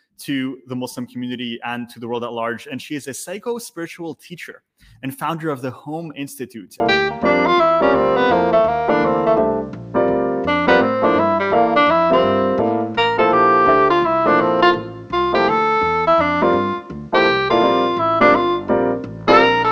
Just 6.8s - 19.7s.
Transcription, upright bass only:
X:1
M:3/4
L:1/8
Q:"Swing" 1/4=168
K:Gdor
V:1 name="Upright bass" clef=bass
D,,2 F,,2 E,,2 | D,,2 F,,2 _E,,2 | D,,2 C,,2 B,,,2 | D,,2 F,,2 A,,2 |
G,,2 E,,2 F,,2 | G,,2 A,,2 A,,,2 | B,,,2 D,,2 C,,2 | B,,,2 A,,,2 C,,2 |
D,,2 E,,2 F,,2 | G,, z D,, z C,,2 | B,,,2 A,,,2 G,,,2 | B,,,2 A,,,2 B,,,2 |]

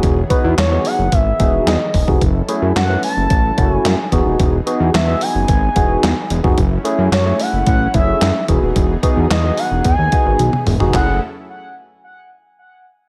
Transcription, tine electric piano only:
X:1
M:4/4
L:1/16
Q:1/4=110
K:F#dor
V:1 name="Tine electric piano"
[B,DFG] z [B,DFB]2 z [B,DFG]3 z2 [B,DFG]3 z2 [B,DFG] | z2 [A,CEG]2 z [A,CEB]3 z2 [A,CEF]3 z [B,DFG]2- | [B,DFG] z [B,DFG]2 z [B,DFG]3 z2 [B,DFG]3 z2 [B,DFG] | z2 [A,CEG]2 z [A,CEG]3 z2 [A,CEG]3 z [B,DFG]2- |
[B,DFG] z [B,DFG]2 z [B,DFG]3 z2 [B,DFG]3 z2 [B,DFG] | [A,CEG]2 z12 z2 |]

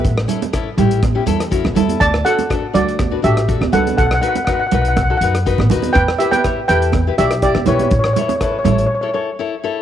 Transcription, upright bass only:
X:1
M:4/4
L:1/16
Q:1/4=122
K:Amix
V:1 name="Upright bass" clef=bass
A,,,2 z4 A,,,4 E,,3 F,,, E,,2 | D,,2 z4 D,,4 A,,,3 C,, C,,2 | B,,,2 z4 B,,,4 F,,3 A,,, ^D,,2 | E,,2 z4 E,,4 B,,,3 C,, B,,,2 |
A,,,2 z4 A,,,2 z8 |]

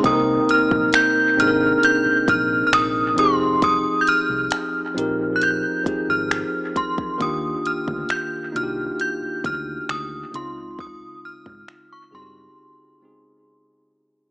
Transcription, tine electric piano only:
X:1
M:4/4
L:1/8
Q:1/4=67
K:Cm
V:1 name="Tine electric piano"
[C,B,CE=AB]3 [C,CDE_AB]3 z [F,CEGA]- | [F,CEGA]2 z [F,CEGB]2 [F,CEGA]3 | [E,B,DFG]3 [B,DEF^FG]3 z [_D,A,CE=F]- | [_D,A,CEF]2 z [D,CE^FGA]2 [D,A,CEA]3 |]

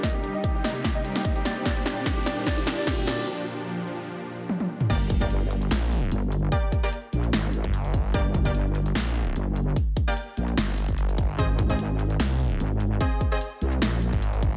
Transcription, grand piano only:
X:1
M:4/4
L:1/16
Q:"Swing 16ths" 1/4=148
K:Gphr
V:1 name="Grand piano"
e G G e G G e G G e G G e G d G | d G G d G G d G d G G d G G d G | z16 | z16 |
z16 | z16 | z16 | z16 |
z16 |]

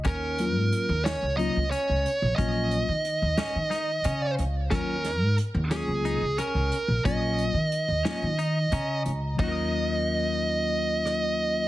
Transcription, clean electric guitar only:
X:1
M:7/8
L:1/8
Q:1/4=90
K:Ebm
V:1 name="Clean electric guitar"
D2 z D E D2 | D2 z D E D2 | D2 z D E D2 | D2 z D E D2 |
[EGBe]6- [EGBe] |]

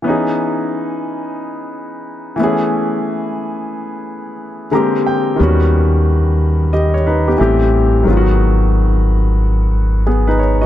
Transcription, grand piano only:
X:1
M:4/4
L:1/16
Q:"Swing 16ths" 1/4=90
K:C#m
V:1 name="Grand piano"
z16 | z12 ^a2 =g2 | z8 [=Gd] c [DB] [B,G]2 z3 | z12 [B,G] [DB] c [Fd] |]
V:2 name="Grand piano"
[E,B,CDG]12- [E,B,CDG]2 [E,A,B,CG]2- | [E,A,B,CG]12 [=D,G,^A,^B,=G]4 | [D,=G,B,CF]12 [E,G,A,=C=G]4 | [D,F,G,B,^EF]16 |]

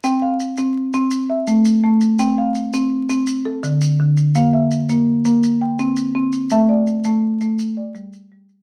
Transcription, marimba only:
X:1
M:12/8
L:1/8
Q:3/8=111
K:Cmix
V:1 name="Marimba"
g f3 z3 e3 z2 | g f3 z3 A3 z2 | f e3 z3 g3 z2 | e d3 z3 d3 z2 |]
V:2 name="Marimba"
C2 z C2 C z2 A,2 A,2 | C2 z C2 C z2 D,2 D,2 | B,2 z B,2 B, z2 C2 C2 | A,2 z A,2 A, z2 G,2 G,2 |]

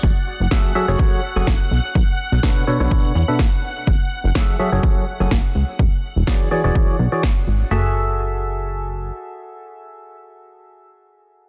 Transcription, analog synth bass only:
X:1
M:4/4
L:1/16
Q:"Swing 16ths" 1/4=125
K:F#m
V:1 name="Analog synth bass" clef=bass
F,,, z2 F,,, z3 F,,, z3 F,,, F,,, z B,,, z | B,,, z2 B,,, z3 B,,, z2 E,, z4 z | F,,, z2 F,,, z3 F,,, z3 F,,, F,,, z C,, z | E,,, z2 E,,, z3 E,,, z2 B,,, z3 G,,, z |
F,,,12 z4 | z16 |]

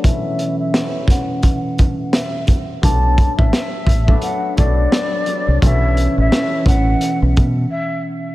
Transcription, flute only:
X:1
M:4/4
L:1/16
Q:"Swing 16ths" 1/4=86
K:Amix
V:1 name="Flute"
e3 e3 f3 z3 e2 z2 | a3 e4- e f2 d6 | e3 e3 f3 z3 e2 z2 |]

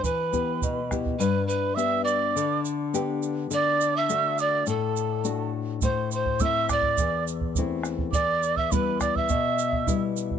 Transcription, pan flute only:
X:1
M:2/4
L:1/16
Q:1/4=104
K:G
V:1 name="Pan flute"
B6 z2 | B2 B2 e2 d2- | d2 z6 | d3 e3 d2 |
A6 z2 | c2 c2 e2 d2- | d2 z6 | d3 e B2 d e- |
e4- e z3 |]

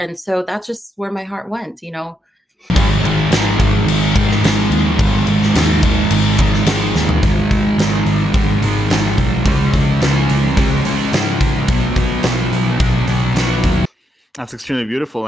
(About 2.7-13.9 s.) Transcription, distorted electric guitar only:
X:1
M:4/4
L:1/8
Q:1/4=108
K:G#dor
V:1 name="Distorted electric guitar" clef=bass
[G,,D,G,] [D,G,] [G,,D,G,] [D,G,]2 [D,G,] [G,,D,G,]2 | [G,,D,G,] [D,G,] [G,,D,G,] [D,G,]2 [D,G,] [G,,D,G,]2 | [G,,D,G,]2 [G,,D,G,]2 [G,,D,G,] [D,G,] [G,,D,G,]2 | [C,G,C]2 [C,G,C]2 [C,G,C] [G,C] [C,G,C]2 |
[B,,F,B,]2 [B,,F,B,]2 [B,,F,B,] [F,B,] [B,,F,B,]2 |]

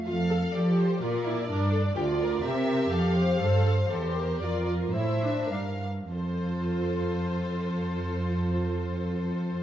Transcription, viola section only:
X:1
M:3/4
L:1/8
Q:1/4=116
K:F
V:1 name="Viola section"
F A G2 F E | D2 F2 G2- | G2 A A G2 | F2 E D D z |
F6- | F6 |]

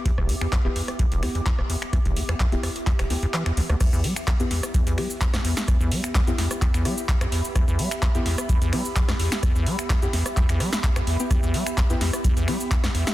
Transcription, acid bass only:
X:1
M:4/4
L:1/16
Q:1/4=128
K:Ephr
V:1 name="Acid bass" clef=bass
E,, E,,, F,, E,, F,, E,,, E,, z E,, E,,, F,, E,, F,, E,,, E,, z | E,, E,,, F,, E,, F,, E,,, E,, z E,, E,,, D,, E,, E, E,, D,, D,, | E,, E,, G, z E,, F,, E,, z E,, E,, G, z E,, F,, E,, z | E,, E,, G, z E,, F,, E,, z E,, E,, G, z E,, F,, E,, z |
E,, E,, G, z E,, F,, E,, z E,, E,, G, z E,, F,, E,, z | E,, E,, G, z E,, F,, E,, z E,, E,, G, z E,, F,, E,, z | E,, E,, G, z E,, F,, E,, z E,, E,, G, z E,, F,, E,, z |]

